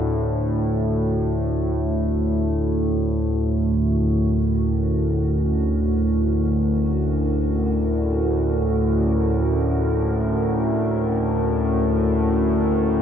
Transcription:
Already playing: synth drone D2 A2, analog synth pad A3 D4 F#4
2.81 analog synth pad D3
3.70 analog synth pad A#4
3.98 analog synth pad C#4

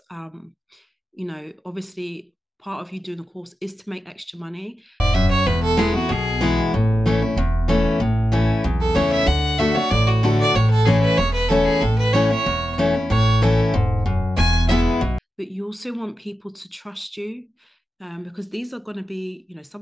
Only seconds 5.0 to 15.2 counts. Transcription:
Already playing: upright bass E1, steel-string acoustic guitar G#2
5.00 fiddle D5
5.14 steel-string acoustic guitar F#2, fiddle E5
5.31 fiddle C#5
5.46 upright bass E1, steel-string acoustic guitar E2, fiddle B4
5.63 fiddle A4
5.77 steel-string acoustic guitar E3 G#3 B3 E4, fiddle G#4
5.93 steel-string acoustic guitar B3 E4, fiddle F#4
6.09 upright bass B1, steel-string acoustic guitar B2, fiddle G#4
6.41 steel-string acoustic guitar E3 G#3 B3 E4
6.74 upright bass A1, steel-string acoustic guitar A2
7.06 steel-string acoustic guitar E3 A3 C#4 E4
7.22 steel-string acoustic guitar C#4 E4
7.36 upright bass E1, steel-string acoustic guitar E2
7.68 steel-string acoustic guitar E3 A3 C#4 E4
8.00 upright bass A1, steel-string acoustic guitar A2
8.32 steel-string acoustic guitar E3 A3 C#4 E4
8.64 upright bass B1, steel-string acoustic guitar E2
8.80 fiddle A4
8.94 upright bass C#2, steel-string acoustic guitar E3 A3 C#4 E4, fiddle C#5
9.12 fiddle E5
9.26 upright bass D2, steel-string acoustic guitar D3, fiddle F#5
9.58 steel-string acoustic guitar D3 A3 D4 F#4, fiddle E5
9.75 steel-string acoustic guitar D4 F#4, fiddle C#5
9.90 upright bass A1, steel-string acoustic guitar A2, fiddle D5
10.07 fiddle F#4
10.23 steel-string acoustic guitar D3 A3 D4 F#4, fiddle A4
10.39 fiddle D5
10.54 upright bass A1, steel-string acoustic guitar A2, fiddle C#5
10.70 fiddle A4
10.85 steel-string acoustic guitar E3 A3 C#4 E4, fiddle G#4
11.01 fiddle B4
11.18 upright bass E1, steel-string acoustic guitar E2, fiddle C#5
11.33 fiddle B4
11.49 steel-string acoustic guitar E3 A3 C#4 E4, fiddle A4
11.65 fiddle G#4
11.81 upright bass A1, steel-string acoustic guitar A2, fiddle A4
11.98 fiddle B4
12.13 steel-string acoustic guitar E3 A3 C#4 E4, fiddle C#5
12.30 steel-string acoustic guitar C#4 E4, fiddle C#5
12.46 upright bass E1, steel-string acoustic guitar E2
12.78 steel-string acoustic guitar E3 A3 C#4 E4
12.94 steel-string acoustic guitar C#4 E4
13.10 upright bass A1, steel-string acoustic guitar A2, fiddle C#5
13.42 steel-string acoustic guitar E3 A3 C#4 E4, fiddle A4
13.74 upright bass E1, steel-string acoustic guitar G#2
14.06 steel-string acoustic guitar F#2
14.37 upright bass E1, steel-string acoustic guitar E2, fiddle G#5
14.68 steel-string acoustic guitar E3 G#3 B3 E4, fiddle E5
15.01 upright bass B1, steel-string acoustic guitar B2

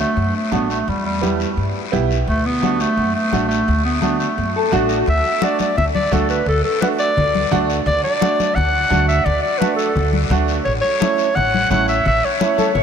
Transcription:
0.00 clarinet A3
0.17 upright bass F#2, high conga, long guiro
0.36 clarinet A3
0.51 upright bass A1, upright piano A3 D4 F#4, clarinet B3, high conga, short guiro
0.70 clarinet A3, short guiro
0.88 upright bass E2, clarinet G3, high conga, long guiro
1.06 clarinet G3
1.21 upright piano B3 E4 G4, high conga, short guiro
1.40 short guiro
1.57 upright bass G2, high conga, long guiro
1.92 upright bass B1, upright piano B3 E4 G4, high conga, short guiro
2.11 short guiro
2.28 upright bass D2, clarinet A3, high conga, long guiro
2.46 clarinet B3
2.62 upright piano A3 D4 F#4, high conga, short guiro
2.80 clarinet A3, short guiro
2.97 upright bass F#2, high conga, long guiro
3.15 clarinet A3
3.32 upright bass A1, upright piano A3 D4 F#4, high conga, short guiro
3.48 clarinet A3, short guiro
3.67 upright bass D2, high conga, long guiro
3.85 clarinet B3
4.01 upright piano A3 D4 F#4, clarinet B3, high conga, short guiro
4.19 clarinet A3, short guiro
4.38 upright bass F#2, high conga, long guiro
4.56 clean electric guitar A4
4.72 upright bass A1, upright piano A3 D4 F#4, clean electric guitar F#4, high conga, short guiro
4.89 short guiro
5.06 upright bass D2, clarinet E5, long guiro
5.25 high conga
5.42 upright piano A3 D4 F#4, clarinet D5, high conga, short guiro
5.59 clarinet D5, high conga, short guiro
5.76 upright bass D2, clarinet E5, high conga, low conga, long guiro
5.95 clarinet D5, high conga
6.11 upright bass D2, upright piano A3 D4 F#4, clarinet A4, high conga, low conga, short guiro
6.29 clarinet B4, short guiro
6.46 upright bass D2, clarinet A4, long guiro
6.64 clarinet A4, high conga
6.81 upright piano A3 D4 F#4, clarinet B4, high conga, short guiro
6.98 clarinet D5, short guiro
7.16 upright bass D2, high conga, low conga, long guiro
7.35 high conga
7.51 upright bass D2, upright piano A3 D4 F#4, high conga, low conga, short guiro
7.70 short guiro
7.86 upright bass D2, clarinet D5, low conga, long guiro
8.04 clarinet D5, high conga
8.21 upright piano A3 D4 F#4, high conga, short guiro
8.40 high conga, short guiro
8.55 upright bass D2, clarinet F#5, high conga, low conga, long guiro
8.90 upright bass D2, upright piano A3 D4 F#4, high conga, short guiro
9.08 clarinet E5, short guiro
9.25 upright bass D2, clarinet D5, low conga, long guiro
9.42 clarinet D5, high conga
9.58 upright piano A3 D4 F#4, clarinet B4, high conga, short guiro
9.76 clarinet A4, short guiro
9.96 upright bass D2, high conga, low conga, long guiro
10.13 high conga
10.30 upright bass D2, upright piano A3 D4 F#4, high conga, low conga, short guiro
10.48 short guiro
10.65 upright bass A1, clarinet C#5, long guiro
10.81 clarinet C#5, high conga
11.00 upright piano A3 C#4 E4, high conga, short guiro
11.18 short guiro
11.35 upright bass A1, clarinet F#5, high conga, low conga, long guiro
11.54 high conga
11.70 upright bass A1, upright piano A3 C#4 E4, clarinet F#5, high conga, low conga, short guiro
11.88 clarinet E5, short guiro
12.05 upright bass A1, clarinet E5, low conga, long guiro
12.24 clarinet C#5, high conga
12.40 upright piano A3 C#4 E4, high conga, short guiro
12.58 clean electric guitar A4, high conga, short guiro
12.75 upright bass A1, clean electric guitar C#5, high conga, low conga, long guiro

